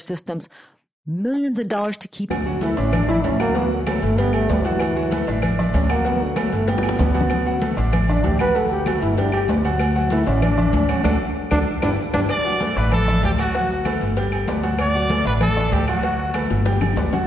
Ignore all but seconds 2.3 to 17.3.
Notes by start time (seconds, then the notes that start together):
Already playing: D2
2.30 cowbell, high conga, low agogo, claves, maracas
2.46 F#3 F#4 F#5, high conga, maracas
2.61 A3 E4 A4 B4, cowbell, high conga, low timbale, low agogo, maracas
2.77 A1 C#4 D4 D5 E5, cowbell, maracas
2.93 D4, cowbell, high conga, low conga, low agogo, claves, maracas
3.08 D4 E4 D5 E5, high conga, low conga, maracas
3.24 D2 C#4, cowbell, high conga, low timbale, low agogo, maracas
3.40 F#3 A#3 F#4 F#5, cowbell, high conga, low agogo, claves, maracas
3.55 F#3 B3 F#4 F#5, cowbell, high conga, maracas
3.71 D3, maracas
3.86 F#3 A3 A4 B4, cowbell, high conga, low timbale, low agogo, claves, maracas
4.02 G1 A3, cowbell, high conga, maracas
4.18 G3 B3 G4 G5, cowbell, high conga, low agogo, maracas
4.33 A3, high conga, low agogo, claves, maracas
4.49 D2 G3 B3 B4 D5, cowbell, high conga, low timbale, maracas
4.64 E3 F#3 F#4 F#5, cowbell, high conga, low agogo, maracas
4.80 cowbell, high conga, low agogo, claves, maracas
4.96 F#3 F#4 F#5, high conga, maracas
5.11 A3 A4 B4, cowbell, high conga, low timbale, low agogo, maracas
5.27 A1 D4 D5 E5, cowbell, maracas
5.42 cowbell, high conga, low conga, low agogo, claves, maracas
5.59 D4 D5 E5, high conga, low conga, maracas
5.73 D2 C#4, cowbell, high conga, low timbale, low agogo, maracas
5.89 F#3 A#3 F#4 F#5, cowbell, low agogo, claves, maracas
6.05 F#3 B3 F#4 F#5, cowbell, high conga, maracas
6.21 D3, high conga, maracas
6.36 F#3 A3 A4 B4, cowbell, high conga, low timbale, low agogo, claves, maracas
6.51 G1 A3, cowbell, high conga, maracas
6.67 G3 B3 G4 G5, cowbell, high bongo, high conga, low agogo, maracas
6.78 high bongo
6.83 high conga, low agogo, claves, maracas
6.89 high bongo
6.98 D2 B3 B4 D5, cowbell, low bongo, high conga, low timbale, maracas
7.14 F#3 F#4 F#5, cowbell, low agogo, maracas
7.21 low bongo
7.30 cowbell, high conga, low agogo, claves, maracas
7.46 F#3 F#4 F#5, high conga, maracas
7.61 A3 A4 B4, cowbell, high conga, low timbale, low agogo, maracas
7.77 A1 D4 D5 E5, cowbell, maracas
7.92 cowbell, high conga, low conga, low agogo, claves, maracas
8.08 D4 D5 E5, high conga, low conga, maracas
8.24 D2 G4, cowbell, high conga, low timbale, low agogo, maracas
8.39 F#3 F#4 B4 F#5, cowbell, high conga, low agogo, claves, maracas
8.54 F#3 F#4 A4 F#5, cowbell, high conga, maracas
8.70 G4, high conga, maracas
8.86 A3 F#4 A4 B4, cowbell, high conga, low timbale, low agogo, claves, maracas
9.01 G1 E4, cowbell, high conga, maracas
9.17 G3 D4 G4 G5, cowbell, high conga, low agogo, maracas
9.32 G4, high conga, low agogo, claves, maracas
9.48 D2 B3 B4 D5, cowbell, high conga, low timbale, maracas
9.64 F#3 F#4 F#5, cowbell, low agogo, maracas
9.79 cowbell, high conga, low agogo, claves, maracas
9.95 F#3 F#4 F#5, high conga, maracas
10.10 A3 E4 A4 B4, cowbell, high conga, low timbale, low agogo, maracas
10.26 A1 C#4 D4 D5 E5, cowbell, maracas
10.42 D4, cowbell, high conga, low conga, low agogo, claves, maracas
10.57 D4 D5 E5, high conga, low conga, maracas
10.73 D2, cowbell, high conga, low timbale, low agogo, maracas
10.88 F#3 C#4 F#4 F#5, cowbell, high conga, low agogo, claves, maracas
11.04 D2 D4 F#4 A4, cowbell, high conga, high timbale, claves, maracas
11.51 D2 D4 F#4 A4, cowbell, high conga, high timbale, claves, maracas
11.82 G1 D4 E4 G4 B4, cowbell, high conga, high timbale, claves, maracas
12.13 G1 D4 E4 G4 B4, cowbell, high conga, high timbale, claves, maracas
12.29 D5, cowbell, high conga, low agogo, claves, maracas
12.45 F#3 F#4 F#5, high conga, maracas
12.60 A3 A4 B4, cowbell, high conga, low timbale, low agogo, maracas
12.76 A1 D4 B4 D5 E5, cowbell, maracas
12.91 A4, cowbell, high conga, low conga, low agogo, claves, maracas
13.08 D4 D5 E5, high conga, low conga, maracas
13.23 D2 G4, cowbell, high conga, low timbale, low agogo, maracas
13.38 F#3 F#4 F#5, cowbell, low agogo, claves, maracas
13.54 F#3 F#4 F#5, cowbell, high conga, maracas
13.70 high conga, maracas
13.85 A3 A4 B4, cowbell, high conga, low timbale, low agogo, claves, maracas
14.01 G1, cowbell, high conga, maracas
14.16 G3 G4 G5, cowbell, high conga, low agogo, maracas
14.32 high conga, low agogo, claves, maracas
14.47 D2 B3 B4 D5, cowbell, high conga, low timbale, maracas
14.63 F#3 F#4 F#5, cowbell, high conga, low agogo, maracas
14.79 D5, cowbell, high conga, low agogo, claves, maracas
14.94 F#3 F#4 F#5, high conga, maracas
15.10 A3 A4 B4, cowbell, high conga, low timbale, low agogo, maracas
15.25 A1 D4 B4 D5 E5, cowbell, maracas
15.40 A4, cowbell, high conga, low conga, low agogo, claves, maracas
15.56 D4 D5 E5, high conga, maracas
15.72 D2 G4, cowbell, high conga, low timbale, low agogo, maracas
15.87 F#3 F#4 F#5, cowbell, low agogo, claves, maracas
16.03 F#3 F#4 F#5, cowbell, maracas
16.19 high conga, maracas
16.34 A3 A4 B4, cowbell, high conga, low timbale, low agogo, claves, maracas
16.50 G1, cowbell, high bongo, high conga, maracas
16.65 G3 G4 G5, cowbell, high bongo, high conga, low agogo, maracas
16.81 low bongo, high conga, low agogo, claves, maracas
16.96 D2 B3 B4 D5, cowbell, high conga, low timbale, maracas
17.12 F#3 F#4 F#5, cowbell, low bongo, high conga, low agogo, maracas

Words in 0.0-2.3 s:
systems millions of dollars to keep